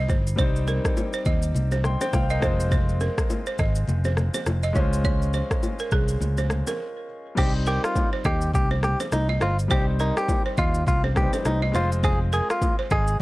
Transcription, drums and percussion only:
0.08 kick loud
0.08 high bongo medium
0.08 shaker medium
0.27 shaker medium
0.38 kick loud
0.38 low conga medium
0.38 shaker medium
0.56 shaker soft
0.67 low bongo medium
0.67 shaker medium
0.85 kick loud
0.85 cross-stick loud
0.85 shaker medium
0.97 high bongo medium
0.97 shaker medium
1.13 shaker medium
1.25 kick loud
1.25 shaker medium
1.42 shaker medium
1.54 low conga medium
1.54 shaker medium
1.71 low bongo medium
1.71 shaker medium
1.84 cross-stick medium
1.84 low conga medium
1.84 shaker medium
2.01 low bongo medium
2.01 shaker loud
2.13 kick medium
2.13 cross-stick medium
2.13 high bongo medium
2.13 shaker medium
2.30 shaker medium
2.41 kick loud
2.41 cross-stick loud
2.41 high bongo medium
2.41 shaker medium
2.60 shaker medium
2.71 kick loud
2.71 low conga medium
2.71 shaker medium
2.89 shaker medium
3.00 low bongo medium
3.00 shaker soft
3.18 kick loud
3.18 cross-stick loud
3.18 shaker medium
3.30 high bongo medium
3.30 shaker medium
3.46 shaker medium
3.58 kick loud
3.58 cross-stick medium
3.58 shaker medium
3.75 shaker medium
3.88 low conga medium
3.88 shaker medium
4.04 low bongo medium
4.04 shaker medium
4.17 cross-stick medium
4.17 low conga medium
4.17 shaker medium
4.34 low bongo medium
4.34 shaker loud
4.46 cross-stick medium
4.46 high bongo medium
4.46 shaker medium
4.63 shaker medium
4.75 kick loud
4.75 high bongo medium
4.75 shaker medium
4.93 shaker loud
5.04 kick loud
5.04 low conga medium
5.04 shaker medium
5.22 shaker medium
5.33 low bongo medium
5.33 shaker soft
5.51 kick loud
5.51 cross-stick loud
5.51 shaker medium
5.63 high bongo medium
5.63 shaker medium
5.79 shaker medium
5.91 kick loud
5.91 cross-stick loud
5.91 shaker medium
6.08 shaker medium
6.21 low conga medium
6.21 shaker medium
6.37 low bongo medium
6.37 shaker medium
6.50 cross-stick medium
6.50 low conga medium
6.50 shaker medium
6.67 low bongo medium
6.67 shaker loud
7.37 kick loud
7.37 crash loud
7.37 low conga medium
7.37 shaker medium
7.66 shaker medium
7.84 cross-stick loud
7.84 shaker medium
7.96 kick medium
7.96 high bongo medium
7.96 shaker medium
8.24 kick loud
8.24 cross-stick loud
8.24 shaker medium
8.41 shaker medium
8.53 kick medium
8.53 low conga medium
8.53 shaker medium
8.71 low bongo medium
8.83 cross-stick loud
8.83 low conga medium
8.83 shaker medium
9.00 low bongo medium
9.00 shaker medium
9.12 cross-stick medium
9.12 high bongo medium
9.12 shaker medium
9.29 high bongo medium
9.41 cross-stick loud
9.41 high bongo medium
9.41 shaker medium
9.59 shaker medium
9.70 kick loud
9.70 low conga medium
9.70 shaker medium
9.99 shaker medium
10.17 cross-stick loud
10.17 shaker medium
10.29 kick medium
10.29 high bongo medium
10.29 shaker medium
10.57 kick loud
10.57 shaker medium
10.74 shaker medium
10.87 kick medium
10.87 low conga medium
10.87 shaker medium
11.04 low bongo medium
11.16 kick loud
11.16 cross-stick loud
11.16 low conga medium
11.16 shaker medium
11.33 low bongo medium
11.33 shaker medium
11.45 cross-stick medium
11.45 high bongo medium
11.45 shaker medium
11.62 high bongo medium
11.73 high bongo medium
11.73 shaker medium
11.92 shaker medium
12.03 kick loud
12.03 low conga medium
12.03 shaker medium
12.32 shaker medium
12.50 cross-stick loud
12.50 shaker medium
12.62 kick medium
12.62 high bongo medium
12.62 shaker medium
12.90 kick loud
12.90 cross-stick loud
12.90 shaker medium
13.07 shaker medium

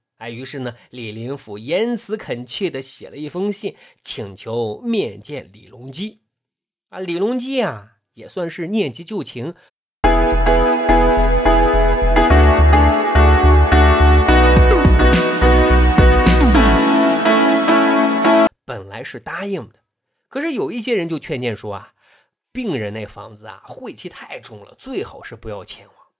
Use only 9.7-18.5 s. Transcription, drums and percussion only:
14.57 kick loud
14.71 mid tom medium
14.85 kick medium
15.13 snare loud
15.98 kick medium
16.26 snare loud
16.41 mid tom medium
16.55 mid tom medium

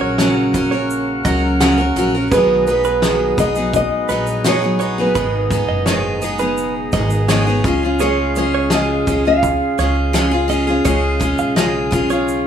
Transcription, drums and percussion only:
0.18 snare loud
0.18 shaker medium
0.54 kick medium
0.54 shaker medium
0.90 shaker medium
1.25 kick loud
1.25 shaker medium
1.60 snare loud
1.60 shaker medium
1.97 shaker soft
2.32 kick loud
2.32 shaker medium
2.67 shaker medium
2.84 shaker medium
3.02 snare loud
3.02 shaker medium
3.38 kick medium
3.38 shaker medium
3.55 shaker medium
3.74 kick medium
3.74 shaker medium
4.09 shaker medium
4.27 shaker medium
4.44 snare loud
4.44 shaker medium
4.80 shaker soft
5.15 kick loud
5.15 shaker medium
5.51 kick loud
5.51 shaker medium
5.86 snare loud
5.86 shaker medium
6.22 shaker medium
6.39 shaker medium
6.57 shaker medium
6.92 kick loud
6.92 shaker medium
7.10 shaker medium
7.28 snare loud
7.28 shaker medium
7.64 kick loud
7.64 shaker soft
7.99 shaker medium
8.36 shaker medium
8.70 snare loud
8.70 shaker medium
9.07 kick medium
9.07 shaker medium
9.43 kick loud
9.43 shaker medium
9.78 snare soft
9.78 shaker medium
10.14 snare loud
10.14 shaker medium
10.50 shaker soft
10.85 kick loud
10.85 shaker medium
11.21 kick loud
11.21 shaker medium
11.38 shaker medium
11.56 snare loud
11.56 shaker medium
11.92 kick medium
11.92 shaker medium
12.10 shaker medium
12.28 shaker medium

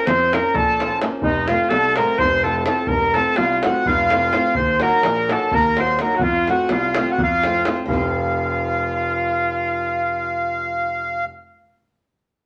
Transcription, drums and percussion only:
0.07 davul high medium
0.20 davul high soft
0.33 davul high medium
0.55 davul low medium
0.80 davul high medium
0.91 davul high soft
1.02 davul high medium
1.22 davul low medium
1.48 davul high medium
1.71 davul high medium
1.83 davul high soft
1.96 davul high medium
2.19 davul low medium
2.55 davul high soft
2.66 davul high medium
2.87 davul low medium
3.14 davul high medium
3.36 davul high medium
3.50 davul high soft
3.63 davul high medium
3.86 davul low medium
4.10 davul high medium
4.22 davul high soft
4.33 davul high medium
4.55 davul low loud
4.80 davul high medium
5.03 davul high medium
5.17 davul high soft
5.29 davul high medium
5.52 davul low loud
5.77 davul high medium
5.88 davul high soft
5.99 davul high medium
6.19 davul low medium
6.34 davul high soft
6.48 davul high medium
6.59 davul high soft
6.69 davul high medium
6.83 davul high soft
6.95 davul high medium
7.07 davul high soft
7.18 davul low medium
7.43 davul high medium
7.54 davul high soft
7.65 davul high medium
7.76 davul high soft
7.88 davul low medium

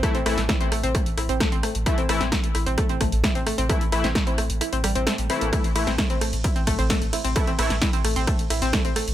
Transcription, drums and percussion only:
0.03 kick loud
0.03 cross-stick loud
0.03 closed hi-hat medium
0.15 closed hi-hat soft
0.26 cross-stick loud
0.26 open hi-hat loud
0.38 snare medium
0.38 closed hi-hat soft
0.49 kick loud
0.49 cross-stick medium
0.49 snare loud
0.49 closed hi-hat medium
0.61 closed hi-hat medium
0.72 cross-stick loud
0.72 open hi-hat medium
0.83 closed hi-hat medium
0.95 kick loud
0.95 cross-stick loud
0.95 closed hi-hat medium
1.06 closed hi-hat medium
1.18 cross-stick medium
1.18 open hi-hat loud
1.29 closed hi-hat soft
1.40 kick loud
1.40 cross-stick loud
1.40 snare loud
1.40 closed hi-hat medium
1.52 closed hi-hat soft
1.63 cross-stick medium
1.63 open hi-hat medium
1.75 closed hi-hat soft
1.86 kick loud
1.86 cross-stick medium
1.86 closed hi-hat medium
1.98 closed hi-hat medium
2.09 cross-stick medium
2.09 open hi-hat loud
2.21 snare medium
2.21 closed hi-hat medium
2.32 kick loud
2.32 cross-stick medium
2.32 snare loud
2.32 closed hi-hat medium
2.44 closed hi-hat medium
2.55 cross-stick medium
2.55 open hi-hat medium
2.66 closed hi-hat medium
2.78 kick loud
2.78 cross-stick loud
2.78 closed hi-hat medium
2.89 closed hi-hat medium
3.01 kick medium
3.01 cross-stick loud
3.01 open hi-hat loud
3.12 closed hi-hat soft
3.24 kick loud
3.24 cross-stick medium
3.24 snare loud
3.24 closed hi-hat medium
3.35 closed hi-hat medium
3.47 cross-stick loud
3.47 open hi-hat medium
3.58 closed hi-hat medium
3.69 kick loud
3.69 cross-stick loud
3.69 closed hi-hat loud
3.81 closed hi-hat medium
3.92 cross-stick medium
3.92 open hi-hat loud
4.04 snare medium
4.04 closed hi-hat medium
4.15 kick loud
4.15 cross-stick medium
4.15 snare loud
4.15 closed hi-hat medium
4.27 closed hi-hat medium
4.38 cross-stick medium
4.38 open hi-hat medium
4.50 closed hi-hat medium
4.61 cross-stick medium
4.61 closed hi-hat loud
4.73 closed hi-hat medium
4.84 cross-stick loud
4.84 open hi-hat loud
4.95 closed hi-hat medium
5.07 cross-stick loud
5.07 snare loud
5.07 closed hi-hat loud
5.18 closed hi-hat medium
5.30 cross-stick medium
5.30 open hi-hat medium
5.41 closed hi-hat medium
5.53 kick loud
5.53 cross-stick medium
5.53 closed hi-hat loud
5.53 ride medium
5.64 closed hi-hat medium
5.76 cross-stick medium
5.76 open hi-hat loud
5.76 ride medium
5.87 snare medium
5.87 closed hi-hat medium
5.98 kick loud
5.98 cross-stick medium
5.98 snare loud
5.98 closed hi-hat medium
5.98 ride medium
6.10 closed hi-hat medium
6.21 cross-stick medium
6.21 open hi-hat loud
6.21 ride medium
6.33 closed hi-hat medium
6.44 kick loud
6.44 cross-stick medium
6.44 closed hi-hat loud
6.44 ride medium
6.56 closed hi-hat medium
6.67 kick medium
6.67 cross-stick medium
6.67 open hi-hat loud
6.67 ride medium
6.79 closed hi-hat medium
6.90 kick loud
6.90 cross-stick medium
6.90 snare loud
6.90 closed hi-hat loud
6.90 ride medium
7.02 closed hi-hat medium
7.13 cross-stick medium
7.13 open hi-hat medium
7.13 ride medium
7.25 closed hi-hat medium
7.36 kick loud
7.36 cross-stick medium
7.36 closed hi-hat loud
7.36 ride medium
7.47 closed hi-hat medium
7.59 cross-stick medium
7.59 open hi-hat loud
7.59 ride medium
7.70 snare medium
7.70 closed hi-hat medium
7.82 kick loud
7.82 cross-stick medium
7.82 snare loud
7.82 closed hi-hat loud
7.82 ride medium
7.93 closed hi-hat medium
8.05 cross-stick medium
8.05 open hi-hat loud
8.05 ride medium
8.16 closed hi-hat medium
8.27 kick loud
8.27 cross-stick medium
8.27 closed hi-hat loud
8.27 ride medium
8.39 closed hi-hat medium
8.50 cross-stick medium
8.50 open hi-hat loud
8.50 ride medium
8.62 closed hi-hat medium
8.73 kick loud
8.73 cross-stick medium
8.73 snare loud
8.73 closed hi-hat loud
8.73 ride medium
8.85 closed hi-hat medium
8.96 cross-stick medium
8.96 open hi-hat loud
8.96 ride medium
9.08 closed hi-hat medium

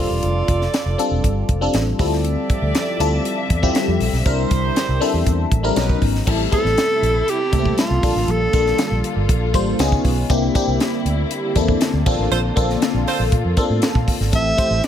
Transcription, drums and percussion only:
0.23 closed hi-hat medium
0.48 kick medium
0.48 closed hi-hat medium
0.62 snare soft
0.74 snare loud
0.74 closed hi-hat medium
0.99 closed hi-hat medium
1.24 kick medium
1.24 closed hi-hat medium
1.49 kick medium
1.49 closed hi-hat medium
1.74 snare loud
1.74 closed hi-hat medium
1.99 kick loud
1.99 open hi-hat medium
2.13 snare soft
2.25 closed hi-hat medium
2.50 kick medium
2.50 closed hi-hat medium
2.75 snare loud
2.75 closed hi-hat medium
3.00 closed hi-hat medium
3.25 closed hi-hat medium
3.50 kick medium
3.50 closed hi-hat medium
3.63 kick medium
3.75 snare loud
3.75 closed hi-hat medium
4.00 open hi-hat medium
4.14 snare soft
4.26 kick loud
4.26 closed hi-hat medium
4.51 kick medium
4.51 closed hi-hat medium
4.76 snare loud
4.76 closed hi-hat medium
5.02 open hi-hat medium
5.27 kick medium
5.27 closed hi-hat medium
5.52 kick medium
5.52 closed hi-hat medium
5.76 snare loud
5.76 closed hi-hat medium
5.89 kick medium
6.02 kick medium
6.02 open hi-hat medium
6.15 snare soft
6.27 kick loud
6.27 crash medium
6.52 kick loud
6.52 closed hi-hat medium
6.66 snare soft
6.78 snare loud
6.78 closed hi-hat medium
7.03 closed hi-hat medium
7.28 closed hi-hat medium
7.53 kick loud
7.53 closed hi-hat medium
7.66 kick medium
7.78 snare loud
7.78 closed hi-hat medium
8.03 kick loud
8.03 open hi-hat medium
8.17 snare soft
8.28 closed hi-hat medium
8.53 kick loud
8.53 closed hi-hat medium
8.66 snare soft
8.78 snare loud
8.78 closed hi-hat medium
9.04 closed hi-hat medium
9.29 kick medium
9.29 closed hi-hat medium
9.54 kick medium
9.54 closed hi-hat medium
9.79 snare loud
9.79 closed hi-hat medium
9.92 kick medium
10.05 kick medium
10.05 open hi-hat medium
10.30 kick loud
10.30 closed hi-hat medium
10.55 kick loud
10.55 closed hi-hat medium
10.80 snare loud
10.80 closed hi-hat medium
11.06 closed hi-hat medium
11.31 closed hi-hat medium
11.56 kick loud
11.56 closed hi-hat medium
11.68 kick medium
11.81 snare loud
11.81 closed hi-hat medium
12.06 kick loud
12.06 crash medium
12.32 closed hi-hat medium
12.57 kick loud
12.57 closed hi-hat medium
12.70 snare soft
12.82 snare loud
12.82 closed hi-hat medium
13.08 open hi-hat medium
13.32 kick medium
13.32 closed hi-hat medium
13.57 kick loud
13.57 closed hi-hat medium
13.82 snare loud
13.82 closed hi-hat medium
13.95 kick medium
14.08 kick medium
14.08 open hi-hat medium
14.21 snare soft
14.33 kick loud
14.33 closed hi-hat medium
14.58 kick medium
14.58 closed hi-hat medium
14.84 snare loud
14.84 closed hi-hat medium

